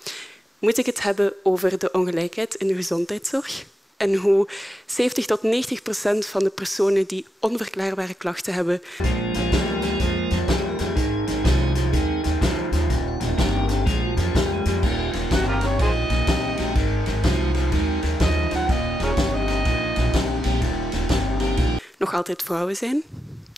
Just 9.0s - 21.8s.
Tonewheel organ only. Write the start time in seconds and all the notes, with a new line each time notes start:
9.04 F3 G#3 A#3 D4
9.35 C5
9.40 C#5
9.56 G#4
9.71 A#4
9.83 C5
9.87 C#5
10.03 G#4
10.18 A#4
10.34 C#5
10.52 G#4
10.68 A#4
10.83 G#4
11.44 F#3 G#3 C4 D#4
11.93 F#3 G#3 C4 D#4
13.08 F#5
13.25 D#5
13.38 G3 A#3 C#4 D#4
13.42 C#5
13.57 A#4
13.73 A4
13.85 F3 G#3 A#3 D4 G#4
14.05 F#4
14.22 C#4
14.37 A#3
14.53 G#3
14.82 G3 A#3 C#4 D#4 G4
16.58 F#3 G#3 C4 D#4 F#4
17.24 F#3 G#3 C4 D#4 F#4
17.72 F#3 G#3 C4 D#4 F#4
20.45 G3 A#3 C#4 D#4 G4
21.40 G3 A#3 C#4 D#4 G4